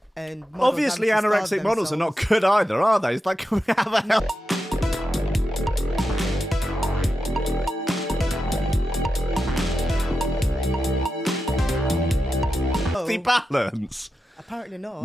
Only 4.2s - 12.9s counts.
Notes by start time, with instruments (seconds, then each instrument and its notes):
Already playing: ambient pad E4 A4 D5 G5
4.29 closed hi-hat, low woodblock
4.50 snare, clap, closed hi-hat
4.72 wobble bass E1, closed hi-hat, low woodblock
4.82 supersaw synth E4 B4 E5, kick
4.93 detuned saw bass E1, closed hi-hat
5.14 wobble bass G1, open hi-hat
5.35 wobble bass E1, kick, closed hi-hat
5.56 closed hi-hat
5.67 kick, low woodblock
5.77 closed hi-hat
5.98 wobble bass B1, snare, closed hi-hat, low woodblock
6.09 detuned saw bass G1
6.19 snare, clap, closed hi-hat
6.41 closed hi-hat
6.51 supersaw synth E4 B4 E5, kick
6.62 detuned saw bass F#1, closed hi-hat
6.83 open hi-hat, low woodblock
7.04 wobble bass E1, kick, closed hi-hat
7.25 closed hi-hat
7.36 low woodblock
7.46 closed hi-hat
7.67 closed hi-hat, low woodblock
7.89 snare, clap, closed hi-hat
8.10 wobble bass E1, closed hi-hat, low woodblock
8.21 supersaw synth E4 B4 E5, kick
8.31 detuned saw bass E1, closed hi-hat
8.52 wobble bass G1, open hi-hat
8.73 wobble bass E1, kick, closed hi-hat
8.94 closed hi-hat
9.05 kick, low woodblock
9.15 closed hi-hat
9.36 wobble bass B1, snare, closed hi-hat, low woodblock
9.47 detuned saw bass E1
9.58 snare, clap, closed hi-hat
9.79 closed hi-hat
9.90 supersaw synth E4 B4 E5, kick
10.00 closed hi-hat
10.11 wobble bass E1
10.21 open hi-hat, low woodblock
10.42 wobble bass C2, kick, closed hi-hat
10.63 closed hi-hat
10.74 low woodblock
10.84 closed hi-hat
11.05 closed hi-hat, low woodblock
11.27 snare, clap, closed hi-hat
11.48 wobble bass C2, closed hi-hat, low woodblock
11.59 supersaw synth C4 G4 C5, kick
11.69 detuned saw bass C2, closed hi-hat
11.90 wobble bass E2, open hi-hat
12.11 wobble bass C2, kick, closed hi-hat
12.32 closed hi-hat
12.43 kick, low woodblock
12.53 closed hi-hat
12.74 wobble bass G1, snare, closed hi-hat, low woodblock
12.85 detuned saw bass E2